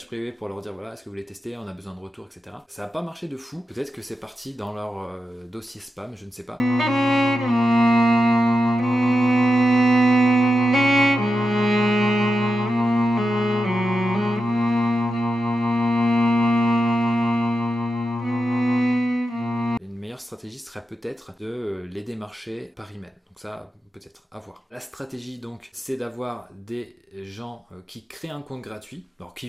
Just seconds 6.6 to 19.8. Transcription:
Already playing: duduk A#2, cello B3
6.79 cello D#4
6.87 cello C#4
7.35 cello A#3
8.79 cello B3
10.73 cello C#4
11.19 cello G#3
12.68 cello A#3
13.17 cello G#3
13.66 cello F#3
14.15 cello G#3
14.39 cello A#3
15.13 cello A#3
18.24 cello B3
19.31 duduk A#2, cello A#3

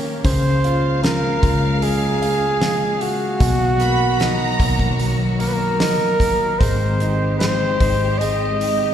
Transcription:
Already playing: fingered electric bass D#2, string section D#3 A#3 C#4 G4, grand piano A#3 C#4
0.24 fingered electric bass C#2, grand piano C#3, string section C#3 G#3 A#3 F5, flugelhorn C5, kick, hi-hat pedal, open hi-hat
0.64 grand piano F4, hi-hat pedal, open hi-hat
1.03 grand piano C#3, flugelhorn A#4, snare, hi-hat pedal, open hi-hat
1.42 fingered electric bass C#2, grand piano F4, kick, hi-hat pedal, open hi-hat
1.82 grand piano G#3, flugelhorn G#4, hi-hat pedal, open hi-hat
2.22 grand piano F5, hi-hat pedal, open hi-hat
2.61 grand piano G#3, snare, hi-hat pedal, open hi-hat
3.01 flugelhorn F#4, grand piano G#4, hi-hat pedal, open hi-hat
3.40 fingered electric bass B1, grand piano B2, string section B2 D#3 F#3 F#4, kick, hi-hat pedal, open hi-hat
3.79 grand piano A#3, violin section B5, hi-hat pedal, open hi-hat
4.19 grand piano D#4, violin section A#5, snare, hi-hat pedal, open hi-hat
4.60 fingered electric bass B1, grand piano A#3, kick, hi-hat pedal, open hi-hat
4.79 kick
4.99 grand piano F#3, hi-hat pedal, open hi-hat
5.39 grand piano A#3, flugelhorn A#4, hi-hat pedal, open hi-hat
5.48 flugelhorn B4
5.54 flugelhorn A#4
5.79 grand piano D#4, snare, hi-hat pedal, open hi-hat
6.20 grand piano A#3, kick, hi-hat pedal, open hi-hat
6.59 fingered electric bass G#1, string section G#3 C4 G4, grand piano G#3, flugelhorn C5, kick, hi-hat pedal, open hi-hat
7.00 grand piano D#4, hi-hat pedal, open hi-hat
7.39 grand piano G#3, flugelhorn C5, snare, hi-hat pedal, open hi-hat
7.80 fingered electric bass G#1, grand piano D#4, kick, hi-hat pedal, open hi-hat
8.19 grand piano G#3, flugelhorn D#5, hi-hat pedal, open hi-hat
8.60 grand piano D#4, hi-hat pedal, open hi-hat

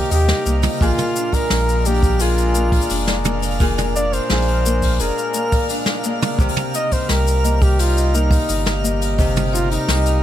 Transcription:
Already playing: harmonium C3 G3 D#4 A#4, harp C3 A#3 D#4 G4, flugelhorn G4, synth texture F5 F6
0.10 sub bass D#2, harp D#4, flugelhorn G4, kalimba D#5, open hi-hat, shaker
0.28 snare, open hi-hat, shaker
0.46 sub bass C2, harp A#3, shaker
0.63 kalimba D#5, mid tom, open hi-hat, shaker
0.81 sub bass A#1, harmonium A#2, harp A#2 G#4, flugelhorn F4, kick, open hi-hat, shaker
0.98 kalimba A#4, mid tom, open hi-hat, shaker
1.16 harp D4, shaker
1.31 harmonium G#3, flugelhorn A#4, kalimba D5, kick, open hi-hat, shaker
1.50 sub bass A#1, snare, open hi-hat, shaker
1.68 open hi-hat, shaker
1.73 open hi-hat
1.77 open hi-hat
1.81 open hi-hat
1.85 harp A#3, harmonium D4, flugelhorn G4, kalimba D5, open hi-hat, shaker
1.90 open hi-hat
1.94 open hi-hat
1.99 open hi-hat
2.03 kick, open hi-hat, shaker
2.20 flugelhorn F4, harp G#4, kalimba A#4, open hi-hat, shaker
2.38 shaker
2.55 harp A#3, kalimba D5, shaker
2.72 kick, open hi-hat
2.82 shaker
2.90 sub bass F1, harp D4, open hi-hat, shaker
3.07 kalimba D5, snare, open hi-hat, shaker
3.25 harp A#3, mid tom, shaker
3.42 kalimba A#4, open hi-hat, shaker
3.51 open hi-hat
3.60 harp A#2 G#4, kick, open hi-hat, shaker
3.68 open hi-hat
3.78 kalimba D5, mid tom, open hi-hat, shaker
3.96 harp D4, flugelhorn D5, shaker
4.13 flugelhorn C5, open hi-hat, shaker
4.30 sub bass A#1, harp G#4, kalimba D5, snare, open hi-hat, shaker
4.36 open hi-hat
4.42 open hi-hat
4.48 open hi-hat
4.66 harp A#3, kalimba A#4, shaker
4.82 kick, open hi-hat, shaker
5.00 sub bass F1, harp G#4, flugelhorn A#4, kalimba D5, open hi-hat, shaker
5.18 shaker
5.34 harp A#3, shaker
5.52 kalimba D5, kick, open hi-hat, shaker
5.69 harp D4, open hi-hat, shaker
5.86 kalimba A#4, snare, shaker
6.04 harp A#3, shaker
6.22 kalimba D5, mid tom, open hi-hat, shaker
6.39 sub bass C2, harmonium C3, harp C3 G4, kick, shaker
6.49 open hi-hat
6.57 mid tom, shaker
6.74 harp D#4, kalimba D#5, flugelhorn D#5, shaker
6.87 harmonium G3, open hi-hat
6.92 flugelhorn C5, kick, shaker
7.09 sub bass C2, harp G4, flugelhorn A#4, kalimba F5, snare, open hi-hat, shaker
7.26 open hi-hat, shaker
7.44 harp A#3, kalimba D#5, shaker
7.62 flugelhorn G4, kick, open hi-hat, shaker
7.79 harmonium D#4, flugelhorn F4, harp G4, open hi-hat, shaker
7.97 kalimba D#5, shaker
8.14 harp A#3, flugelhorn D#4, shaker
8.31 kalimba F5, kick, open hi-hat, shaker
8.49 sub bass G1, harp D#4, open hi-hat, shaker
8.66 kalimba D#5, snare, open hi-hat, shaker
8.84 harp A#3, shaker
9.02 open hi-hat, shaker
9.18 harp C3 G4, kalimba D#5, kick, open hi-hat, shaker
9.36 mid tom, open hi-hat, shaker
9.41 open hi-hat
9.45 open hi-hat
9.49 harp D#4, flugelhorn F4, kalimba F5, open hi-hat
9.54 open hi-hat, shaker
9.59 open hi-hat
9.63 open hi-hat
9.67 flugelhorn D#4, open hi-hat
9.71 open hi-hat, shaker
9.88 sub bass C2, harp G4, kalimba D#5, snare, open hi-hat, shaker
10.06 open hi-hat, shaker

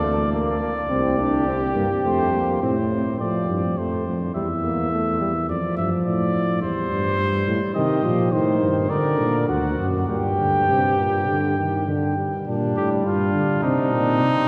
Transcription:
Already playing: bass trombone D2, flugelhorn A4, trumpet D5
0.03 trombone A3
0.32 trombone A#3, trumpet D5
0.61 trombone A#3
0.89 bass trombone C2, trombone C4, flugelhorn G4
1.18 trombone D4
1.47 trombone C4
1.76 bass trombone G2, trombone A#3
2.05 bass trombone F2, trombone A3, trumpet C5
2.34 trombone A#3
2.62 bass trombone A2, trombone C4, trumpet C5
2.92 trombone C4
3.20 bass trombone A2, trombone F3, trumpet D5
3.49 bass trombone G2
3.78 bass trombone F2, trombone A3, trumpet C5
4.07 trombone F3
4.35 bass trombone E2, trombone G3, trumpet E5
4.64 trombone A#3
4.92 trombone A3
5.21 trombone G3
5.49 bass trombone F2, trombone F3, trumpet D5
5.77 bass trombone G2, trumpet E5
6.06 bass trombone A2, trumpet D5
6.62 bass trombone E2, trombone G3, trumpet C5
6.91 bass trombone G2
7.19 bass trombone G2
7.47 bass trombone A2
7.75 bass trombone C3, trombone D#3, flugelhorn G4, trumpet D#5
8.04 bass trombone A#2, trombone F3
8.32 bass trombone A2, trombone D#3, trumpet C5, flugelhorn C5
8.61 bass trombone G2
8.90 bass trombone D3, trombone D3, flugelhorn A#4, trumpet D5
9.19 bass trombone A#2
9.48 bass trombone D2, flugelhorn F#4, trumpet F#5
9.78 bass trombone F#2
10.08 bass trombone G2, trombone A#2, flugelhorn G4, trumpet G5
10.39 trombone D3
10.69 trombone C3
10.99 trombone A#2
11.28 trombone D3
11.58 trombone D#3
11.88 trombone D3
12.18 trombone G3
12.47 bass trombone A#2, trombone G3, flugelhorn D4
12.76 bass trombone A2, trumpet G4
13.06 bass trombone G2, flugelhorn D4, trumpet F4
13.35 bass trombone D3
13.63 bass trombone C3, trombone C4, trumpet D#4
13.92 bass trombone A#2
14.21 bass trombone C3

